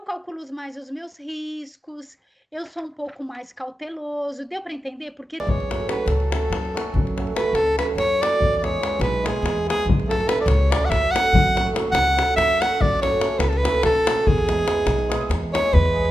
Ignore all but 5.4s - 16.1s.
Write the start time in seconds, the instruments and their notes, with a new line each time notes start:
Already playing: hammered dulcimer E3 G#3, alto saxophone D5
5.47 upright bass F#2, alto saxophone C#5, davul low
5.60 davul high
5.70 hammered dulcimer F#3 A3 C#4 F#4, davul high
5.80 davul high
5.89 hammered dulcimer F#3 A3 C#4 F#4, alto saxophone B4, davul high
6.06 upright bass C#2, alto saxophone A4, davul high
6.20 davul high
6.31 hammered dulcimer F#3 A3 C#4 F#4, davul high
6.42 davul high
6.50 upright bass F#2, davul high
6.65 davul high
6.74 hammered dulcimer F#3 A3 C#4 F#4, davul high
6.94 upright bass F#2, davul low
7.07 davul high
7.16 hammered dulcimer F#3 A3 C#4 F#4, davul high
7.27 davul high
7.34 hammered dulcimer F#3 A3 C#4 F#4, alto saxophone B4, davul high
7.53 upright bass C#2, alto saxophone A4, davul high
7.67 davul high
7.77 hammered dulcimer F#3 A3 C#4 F#4, alto saxophone B4, davul high
7.89 davul high
7.96 upright bass F#2, alto saxophone C#5, davul high
8.10 davul high
8.21 hammered dulcimer F#3 A3 C#4 F#4, alto saxophone D5, davul high
8.41 upright bass E2, davul low
8.53 alto saxophone D5, davul high
8.61 hammered dulcimer G#3 B3 E4 G#4, alto saxophone C#5, davul high
8.74 davul high
8.79 hammered dulcimer G#3 B3 E4 G#4
8.83 davul high
9.00 upright bass B1, alto saxophone B4, davul high
9.14 davul high
9.23 hammered dulcimer G#3 B3 E4 G#4, davul high
9.28 alto saxophone G#4
9.36 davul high
9.42 upright bass E2, davul high
9.58 davul high
9.66 hammered dulcimer G#3 B3 E4 G#4, alto saxophone G#4
9.70 davul high
9.86 upright bass F#2, davul low
10.00 davul high
10.08 hammered dulcimer A3 C#4 F#4 A4, alto saxophone A4, davul high
10.20 davul high
10.27 hammered dulcimer A3 C#4 F#4 A4, alto saxophone B4, davul high
10.38 alto saxophone D5, davul high
10.46 upright bass C#2, alto saxophone C#5, davul high
10.70 hammered dulcimer A3 C#4 F#4 A4, alto saxophone D5, davul high
10.85 alto saxophone F#5
10.89 upright bass F#2, alto saxophone E5, davul high, davul low
11.04 davul high
11.11 hammered dulcimer A3 C#4 F#4, alto saxophone F#5
11.15 hammered dulcimer A4, davul high
11.26 davul high
11.33 upright bass F#2, davul low
11.47 davul high
11.55 hammered dulcimer A3 C#4 F#4 A4, davul high
11.67 davul high
11.73 hammered dulcimer A3 C#4 F#4 A4, davul high
11.92 upright bass C#2, alto saxophone F#5, davul high
12.07 davul high
12.16 hammered dulcimer A3 C#4 F#4 A4, davul high
12.29 davul high
12.36 upright bass F#2, alto saxophone E5, davul high
12.50 davul high
12.60 hammered dulcimer A3 C#4 F#4 A4, alto saxophone F#5, davul high
12.81 upright bass F#2, alto saxophone D5, davul low
13.01 hammered dulcimer A3 C#4 F#4 A4, alto saxophone C#5, davul high
13.13 davul high
13.21 hammered dulcimer A3 C#4 F#4 A4, davul high
13.39 upright bass C#2, alto saxophone B4, davul high
13.49 alto saxophone A4
13.53 davul high
13.57 alto saxophone B4
13.63 hammered dulcimer A3 C#4 F#4 A4, davul high
13.75 davul high
13.83 upright bass B1, alto saxophone A4, davul high
13.95 davul high
14.06 hammered dulcimer A3 C#4 F#4 A4, davul high
14.27 upright bass E2, alto saxophone G#4, davul low
14.38 davul high
14.48 hammered dulcimer G#3 B3 E4 G#4, davul high
14.59 davul high
14.66 hammered dulcimer G#3 B3 E4 G#4, davul high
14.86 upright bass B1, davul high
14.99 davul high
15.08 hammered dulcimer G#3 B3 E4 G#4, davul high
15.21 davul high
15.29 upright bass E2, davul high
15.43 davul high
15.52 hammered dulcimer G#3 B3 E4 G#4, alto saxophone C#5, davul high
15.73 upright bass E2, alto saxophone B4, davul low
15.85 davul high
15.94 hammered dulcimer G#3 B3 E4 G#4
16.05 davul high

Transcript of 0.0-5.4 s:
calculo mais os meus riscos, eu sou um pouco mais cauteloso. Deu para entender? Porque